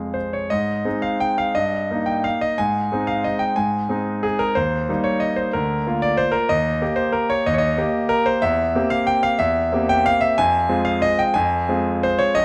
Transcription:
grand piano
Already playing: F2 C3 G#3 F5
0.14 C5
0.33 C#5
0.50 G#2 D#5
0.85 G#3 C4 D#4
1.02 F5
1.20 G5
1.38 F5
1.55 G2 D#5
1.91 A#3 D#4
2.06 G5
2.24 F5
2.41 D#5
2.58 G#2 G#5
2.92 G#3 C4 D#4
3.07 F5
3.24 D#5
3.39 G5
3.56 G#2 G#5
3.89 G#3 C4 D#4
4.23 G#4
4.39 A#4
4.55 D#2 C5
4.89 G3 A#3 D#4
5.04 C#5
5.20 D#5
5.36 C5
5.53 D2 A#4
5.87 A#3 F4
6.02 D5
6.17 C5
6.32 A#4
6.49 D#2 D#5
6.81 A#3 G4
6.96 C5
7.12 A#4
7.30 C#5
7.46 D#2 D#5
7.54 C#5
7.58 D#5
7.78 A#3 G4
8.09 A#4
8.26 C5
8.42 E2 E5
8.75 A#3 C4 G4
8.90 F5
9.07 G5
9.23 F5
9.39 E2 E5
9.72 A#3 C4 G4
9.89 G5
10.06 F5
10.21 E5
10.38 F2 G#5
10.69 G#3 C4 F4
10.85 F5
11.02 D#5
11.19 G5
11.34 F2 G#5
11.69 G#3 C4 F4
12.03 C5
12.19 C#5
12.35 A#1 D#5

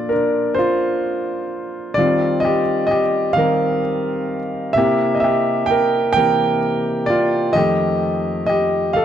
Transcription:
grand piano
Already playing: A#2 D4 F4 A4 D5
0.09 D4 A#4
0.55 C5
0.59 F4
1.94 D#3 G3 D5
1.98 C4 F4
2.40 D#5
2.45 G4
2.87 D#5
2.91 G4
3.33 D#3 G3 F5
3.37 C4 A#4
4.73 C3 E4 E5
4.77 A#3 G4
5.15 D#5
5.20 E5
5.24 G4
5.66 G5
5.71 A#4
6.13 C3 E3 A#3 G5
6.17 A#4
7.06 F4 D5
7.53 F2 D#3 A3 G4 D#5
8.46 G4 D#5
8.93 A4 F5

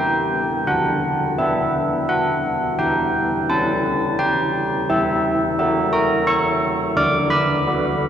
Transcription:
church bells
Already playing: B3 G4 G5
0.67 D3 F#5
1.38 B3 B4 E5
2.09 F#5
2.79 E3 G5
3.49 C#4 B4 A5
4.19 G5
4.89 E3 E5
5.59 F#4 A#4 E5
5.93 A#5
6.27 C#6
6.96 D3 D6
7.30 B5
7.67 F#4 B4

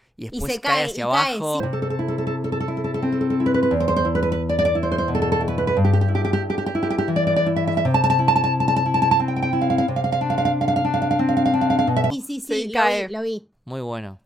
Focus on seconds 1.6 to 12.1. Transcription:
nylon-string guitar
1.63 C3
1.73 A4
1.82 A4
1.90 A4
1.99 E4
2.08 A4
2.18 A4
2.27 A4
2.44 A4
2.52 A4
2.60 A4
2.68 E4
2.77 A4
2.84 A4
2.94 A4
3.02 C4
3.12 A4
3.21 A4
3.30 A4
3.40 E4
3.46 B4
3.54 B4
3.63 B4
3.71 E2
3.80 C5
3.88 C5
3.96 C5
4.05 E4
4.15 B4
4.23 B4
4.32 B4
4.49 D5
4.59 D5
4.65 D5
4.75 E4
4.83 C5
4.92 C5
4.98 C5
5.08 B2
5.15 A4
5.22 A4
5.32 A4
5.41 E4
5.48 B4
5.58 B4
5.67 B4
5.77 G2
5.85 G4
5.93 G4
6.01 G4
6.08 E4
6.15 G4
6.25 G4
6.33 G4
6.50 G4
6.58 G4
6.66 G4
6.75 E4
6.83 G4
6.90 G4
6.98 G4
7.08 E3
7.16 D5
7.27 D5
7.36 D5
7.46 E4
7.56 E5
7.67 E5
7.77 E5
7.85 C3
7.94 A5
8.04 A5
8.10 A5
8.19 E4
8.28 A5
8.36 A5
8.44 A5
8.60 A5
8.68 A5
8.76 A5
8.86 E4
8.94 A5
9.02 A5
9.11 A5
9.20 C4
9.28 G5
9.36 G5
9.42 G5
9.53 E4
9.61 F5
9.70 F5
9.78 F5
9.88 C3
9.96 F5
10.04 F5
10.12 F5
10.21 D4
10.30 F5
10.38 F5
10.45 F5
10.61 F5
10.68 F5
10.76 F5
10.85 D4
10.94 F5
11.02 F5
11.11 F5
11.19 C4
11.29 F5
11.37 F5
11.46 F5
11.54 D4
11.61 F5
11.70 F5
11.79 F5
11.87 B2
11.96 E5
12.04 E5

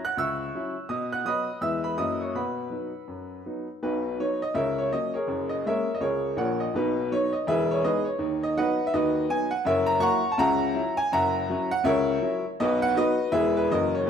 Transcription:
grand piano
0.05 F#5 F#6
0.17 C#2 E5 C#6 E6
0.55 F#3 C#4 E4
0.89 B2 D#5 D#6
1.12 F#5 F#6
1.25 F#3 B3 F#4 D#5 B5 D#6
1.61 E2 G#3 B3 E4 E5 E6
1.84 B4 B5
1.98 F#2 F#3 A#3 E4 D#5 D#6
2.21 C#5 C#6
2.35 B2 B4 F#5 B5
2.70 F#3 B3 D#4
3.08 F#2
3.46 F#3 B3 D#4
3.83 B1 B2 D#4 F#4 B4
4.20 F#3 B3 D#4 C#5
4.42 D#5
4.54 C#2 C#3 A#4 C#5 E5
4.79 C#5
4.92 F#3 A#3 C#4 D#5
5.14 G#4 A#4 C#5
5.27 F#1 F#2
5.49 D#5
5.66 G#3 A#3 C#4 A#4 C#5 E5
5.95 D#5
6.00 C#2 C#3 G#4 A#4 C#5
6.37 A#1 A#2 A#4 C#5 F#5
6.60 D#5
6.74 B1 B2 D#4 F#4 B4
7.12 F#3 B3 D#4 C#5
7.33 D#5
7.47 E1 E2 G#4 B4 E5
7.71 C#5
7.84 G#3 B3 D#4 G#4 B4 D#5
8.05 C#5
8.19 D#2 D#3
8.43 D#5
8.57 F#3 B3 D#4 B4 D#5 F#5
8.87 E5
8.94 D#2 D#3 F#4 B4 D#5
9.30 F#3 B3 D#4 G#5
9.51 F#5
9.65 F#1 F#2 A#4 C#5 E5
9.86 A#5
10.00 F#3 A#3 E4 F#5 A#5 C#6
10.32 A5
10.38 C#2 C#3 E5 F#5 A#5
10.74 F#3 C#4 E4
10.97 G#5
11.12 F#1 F#2 E5 F#5 A#5
11.50 F#3 C#4 E4
11.71 F#5
11.84 C#2 C#3 A#4 C#5 E5
12.22 F#3 C#4 E4
12.60 B1 B2 F#4 B4 D#5
12.82 F#5
12.96 F#3 B3 D#4 F#4 B4 D#5
13.32 E1 E2 E3 G#3 B3 G#4 B4 E5
13.57 B4
13.71 F#1 F#2 E3 F#3 A#3 F#4 A#4 D#5
13.95 C#5
14.05 B1

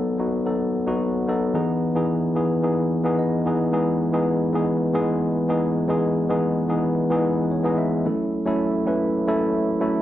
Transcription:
tine electric piano
Already playing: F#3 B3 D#4 A4
0.18 F#3 B3 D#4 F#4
0.46 F#3 B3 D#4 A4
0.87 F#3 B3 D#4 F#4
1.28 F#3 B3 D#4 A4
1.54 E3 B3 D#4 G#4
1.95 E3 B3 D#4 G#4
2.35 E3 B3 D#4 G#4
2.63 E3 B3 D#4 G#4
3.04 E3 B3 D#4 G#4
3.19 D#5
3.46 E3 B3 D#4 G#4 B4
3.72 E3 G#3 B3 D#4 G#4
4.12 E3 G#3 B3 D#4 G#4
4.53 E3 G#3 B3 D#4 G#4
4.93 E3 G#3 B3 D#4 G#4
5.48 E3 G#3 B3 D#4 G#4
5.88 E3 G#3 B3 D#4 G#4
6.29 E3 G#3 B3 D#4 G#4
6.68 E3 G#3 B3 D#4 G#4
7.10 E3 G#3 B3 D#4 G#4
7.24 B4
7.51 C#5
7.64 E3 G#3 B3 D#4 G#4 D#5
7.78 E5
8.05 F#3 A3 C#4 E4 A4
8.46 F#3 A3 C#4 E4 A4
8.86 F#3 A3 C#4 E4 B4
9.27 F#3 A3 C#4 E4 A4
9.80 F#3 A3 C#4 E4 A4

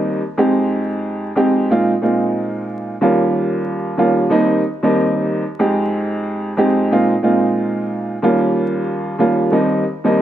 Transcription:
upright piano
Already playing: D#2 G3 A#3 C4 D#4
0.38 F2 G#3 C4 D#4 G4
1.36 F2 G#3 C4 D#4 G4
1.70 A#2 G#3 C4 D#4 F4
2.02 A#2 G#3 C4 D#4 F4
3.01 D#2 G3 A#3 C#4 F4
3.97 D#2 G3 A#3 C#4 F4
4.30 D#2 G3 A#3 C4 D#4
4.83 D#2 G3 A#3 C4 D#4
5.59 F2 G#3 C4 D#4 G4
6.57 F2 G#3 C4 D#4 G4
6.92 A#2 G#3 C4 D#4 F4
7.23 A#2 G#3 C4 D#4 F4
8.22 D#2 G3 A#3 C#4 F4
9.19 D#2 G3 A#3 C#4 F4
9.51 D#2 G3 A#3 C4 D#4
10.04 D#2 G3 A#3 C4 D#4

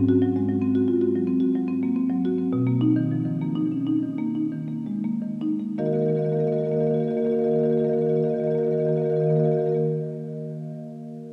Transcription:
marimba
Already playing: G#2 C4
0.08 F#4
0.22 F#3
0.36 G#3
0.48 F#3
0.62 C4
0.75 F#4
0.88 F4
1.01 F#4
1.15 F#3
1.27 C4
1.40 F#4
1.55 F#3
1.68 C4
1.83 A#3
1.96 C4
2.10 F#3
2.25 F#4
2.38 C4
2.53 B2
2.67 A#3
2.81 D#4
2.96 D#3
3.11 F3
3.25 D#3
3.41 A#3
3.55 D#4
3.72 C#4
3.87 D#4
4.02 D#3
4.18 A#3
4.35 D#4
4.52 D#3
4.68 A#3
4.86 G#3
5.04 A#3
5.22 D#3
5.41 D#4
5.59 A#3
5.78 D#3 A#3 F#4 A#4 D#5 F5
5.85 D#3 A#3 F#4 A#4 D#5 F5
5.91 A#3 F#4 D#5 F5
5.95 D#3 A#4 D#5 F5
6.01 A#3 F#4 A#4
6.06 D#3 A#3 F#4 A#4 D#5 F5
6.13 D#3 F#4 A#4 D#5 F5
6.17 A#3 D#5 F5
6.23 D#3 A#3 F#4 A#4 D#5 F5
6.29 A#3 F#4 A#4 F5
6.33 D#3 F#4 D#5
6.39 A#3 A#4 D#5 F5
6.44 D#3 F#4 A#4 D#5 F5
6.48 A#3
6.52 D#3 A#3 F#4 A#4 D#5 F5
6.59 D#3 F#4 A#4 D#5 F5
6.64 A#3 F#4 A#4 F5
6.69 D#3 A#3 D#5 F5
6.73 F#4 A#4 D#5
6.79 D#3 A#3 F#4 A#4 D#5 F5
6.86 A#3 F#4 A#4 D#5 F5
6.91 D#3 A#3 F#4 F5
6.96 D#3 F#4 A#4 D#5 F5
7.02 A#3 A#4 D#5
7.07 D#3 A#3 F#4 F5
7.11 A#4 D#5 F5
7.15 D#3 A#3 F#4 A#4 D#5
7.20 F#4 F5
7.24 D#3 A#3 A#4 D#5 F5
7.30 A#3 F#4 D#5 F5
7.34 D#3 F#4 A#4
7.38 A#3 A#4 D#5 F5
7.44 D#3 A#3 F#4 D#5 F5
7.48 F#4 A#4 D#5
7.52 D#3 A#3 A#4 F5
7.58 A#3 F#4 D#5 F5
7.63 D#3 F#4 A#4 D#5 F5
7.70 D#3 A#3 F#4 A#4 D#5 F5
7.77 D#3 A#3 F#4 A#4 D#5 F5
7.84 A#3 F#4 A#4 D#5 F5
7.89 D#3 A#3 A#4 F5
7.93 F#4 D#5
7.98 D#3 A#3 F#4 A#4 D#5 F5
8.05 D#3 A#4 D#5 F5
8.09 A#3 F#4 A#4 F5
8.15 D#3 A#3 F#4 D#5 F5
8.20 D#3 F#4 A#4 D#5
8.25 A#3 A#4 F5
8.30 A#3 F#4 D#5 F5
8.34 D#3 A#4 D#5
8.38 D#3 A#3 F#4 F5
8.44 A#3 F#4 A#4 D#5 F5
8.50 D#3 F#4 A#4 D#5 F5
8.55 A#3 F#4 A#4 D#5 F5
8.60 D#3 A#3
8.64 D#3 F#4 A#4 D#5 F5
8.71 A#3 F#4 A#4 D#5 F5
8.78 D#3 A#3 A#4 D#5 F5
8.82 F#4 D#5 F5
8.87 D#3 A#3 F#4 A#4 F5
8.93 D#3 A#4 D#5
8.97 A#3 F#4 D#5 F5
9.02 D#3 A#3 F#4 A#4 F5
9.06 F#4 A#4 D#5 F5
9.12 D#3 A#3 F#4 D#5
9.16 A#4 D#5 F5
9.21 D#3 A#3 F#4 A#4 F5
9.27 D#3 A#3 F#4 A#4 D#5
9.31 D#5 F5
9.36 D#3 A#3 F#4 A#4 D#5 F5
9.43 A#3 F#4 A#4 D#5 F5
9.48 D#3 A#3 A#4 F5
9.53 F#4 D#5 F5
9.57 D#3 A#3 F#4 A#4
9.62 D#3 D#5 F5
9.66 A#3 F#4 A#4 D#5
9.71 A#3 F#4 A#4 F5
9.76 D#3 D#5

